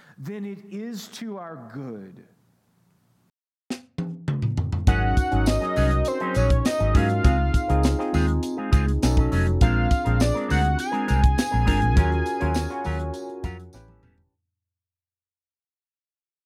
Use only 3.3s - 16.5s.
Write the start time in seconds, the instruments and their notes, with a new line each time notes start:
3.70 snare
3.98 high tom
4.28 mid tom
4.42 mid tom
4.57 floor tom
4.72 floor tom
4.87 fingered electric bass G#1, clean electric guitar F#3 C#4 D#4 G#4, tine electric piano C#4 D#4 F#4 A#4, analog synth lead F#5, kick, closed hi-hat, tambourine
5.17 kick, closed hi-hat, tambourine
5.31 fingered electric bass G#1, clean electric guitar F#3 C#4 D#4 G#4, tine electric piano C#4 D#4 F#4 A#4, closed hi-hat
5.46 analog synth lead D#5, muted clean electric guitar stroke, snare, closed hi-hat, tambourine
5.61 clean electric guitar F#3 C#4 D#4 G#4, snare, closed hi-hat
5.76 fingered electric bass C2, clean electric guitar F#3 C#4 D#4 G#4, open hi-hat, tambourine
5.91 muted clean electric guitar stroke, closed hi-hat
6.05 analog synth lead C5, muted clean electric guitar stroke, closed hi-hat, tambourine
6.20 clean electric guitar F#3 C#4 D#4 G#4, closed hi-hat
6.34 fingered electric bass A#1, clean electric guitar F#3 C#4 D#4 G#4, analog synth lead C#5, closed hi-hat, tambourine
6.50 muted clean electric guitar stroke, kick, closed hi-hat
6.65 analog synth lead D#5, muted clean electric guitar stroke, snare, closed hi-hat, tambourine
6.79 fingered electric bass G#1, clean electric guitar F#3 C#4 D#4 G#4, closed hi-hat
6.94 fingered electric bass G#2, clean electric guitar F#3 C#4 D#4 G#4, tine electric piano C#4 D#4 F#4 A#4, analog synth lead F5, kick, snare, open hi-hat
7.09 muted clean electric guitar stroke, closed hi-hat
7.23 fingered electric bass C#2, clean electric guitar G#3 C4 F4 G#4, tine electric piano C4 D#4 F4 G#4, kick, closed hi-hat, tambourine
7.38 muted clean electric guitar stroke
7.53 muted clean electric guitar stroke, kick, closed hi-hat, tambourine
7.68 fingered electric bass C#2, clean electric guitar G#3 C4 F4 A#4, tine electric piano C4 D#4 F4 G#4, closed hi-hat
7.83 snare, closed hi-hat, tambourine
7.97 tine electric piano C4 D#4 F4 G#4, muted clean electric guitar stroke, snare
8.13 fingered electric bass D#2, clean electric guitar G#3 C4 F4 G#4, open hi-hat, tambourine
8.27 muted clean electric guitar stroke, closed hi-hat
8.42 muted clean electric guitar stroke, closed hi-hat, tambourine
8.57 clean electric guitar G#3 C4 F4 G#4
8.72 fingered electric bass C#2, clean electric guitar G#3 C4 F4 G#4, kick, closed hi-hat, tambourine
8.86 muted clean electric guitar stroke, closed hi-hat
9.03 fingered electric bass B1, tine electric piano C#4 D#4 F#4 A4, muted clean electric guitar stroke, snare, closed hi-hat, tambourine
9.17 clean electric guitar F#3 C#4 D#4 A4, kick
9.32 fingered electric bass F1, clean electric guitar F#3 C#4 D#4 A4, open hi-hat, tambourine
9.47 muted clean electric guitar stroke, closed hi-hat
9.61 fingered electric bass A#1, clean electric guitar G#3 C4 D4 A#4, tine electric piano C4 D4 F4 G#4, analog synth lead F5, kick, closed hi-hat, tambourine
9.90 muted clean electric guitar stroke, kick, closed hi-hat, tambourine
10.04 fingered electric bass A#1, clean electric guitar G#3 C4 D4 A#4, tine electric piano C4 D4 F4 G#4, closed hi-hat
10.19 analog synth lead D5, muted clean electric guitar stroke, snare, closed hi-hat, tambourine
10.34 clean electric guitar G#3 C4 D4 A#4, snare
10.48 fingered electric bass D2, clean electric guitar G#3 C4 D4 A#4, analog synth lead F#5, open hi-hat, tambourine
10.63 muted clean electric guitar stroke, closed hi-hat
10.78 analog synth lead G#5, muted clean electric guitar stroke, closed hi-hat, tambourine
10.91 clean electric guitar G#3 C4 D4 A#4, closed hi-hat
11.07 fingered electric bass C2, clean electric guitar G#3 C4 D4 A#4, closed hi-hat, tambourine
11.23 muted clean electric guitar stroke, kick, closed hi-hat
11.37 muted clean electric guitar stroke, snare, closed hi-hat, tambourine
11.51 fingered electric bass A#1, clean electric guitar G#3 C4 D4 A#4
11.65 fingered electric bass G#1, clean electric guitar G#3 C4 D4 A#4, tine electric piano C4 D4 F4 A#4, kick, snare, open hi-hat
11.81 fingered electric bass A#1, muted clean electric guitar stroke, closed hi-hat
11.96 fingered electric bass D#2, clean electric guitar F#3 C#4 F4 A#4, tine electric piano C#4 F4 F#4 A#4, kick, closed hi-hat, tambourine
12.10 muted clean electric guitar stroke, closed hi-hat
12.24 muted clean electric guitar stroke, closed hi-hat, tambourine
12.40 fingered electric bass D#2, clean electric guitar F#3 C#4 F4 C5, tine electric piano C#4 F4 F#4 A#4, closed hi-hat
12.54 snare, closed hi-hat, tambourine
12.70 tine electric piano C#4 F4 F#4 C#5, muted clean electric guitar stroke, snare, closed hi-hat
12.84 fingered electric bass D#2, clean electric guitar F#3 C#4 F4 A#4, open hi-hat, tambourine
12.99 muted clean electric guitar stroke, closed hi-hat
13.13 muted clean electric guitar stroke, closed hi-hat, tambourine
13.27 muted clean electric guitar stroke, closed hi-hat
13.43 fingered electric bass F2, clean electric guitar F#3 C#4 F4 A#4, tine electric piano F#5, kick, closed hi-hat, tambourine
13.58 muted clean electric guitar stroke, closed hi-hat
13.73 fingered electric bass A1, tine electric piano C#4 E4 G4 B4 G5, muted clean electric guitar stroke, snare, tambourine
13.88 clean electric guitar G3 B3 C#4 A4, high tom
14.02 fingered electric bass E1, clean electric guitar G3 B3 C#4 A4, tine electric piano A5, mid tom, tambourine
14.17 muted clean electric guitar stroke, floor tom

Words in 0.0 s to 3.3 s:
then it is to our good.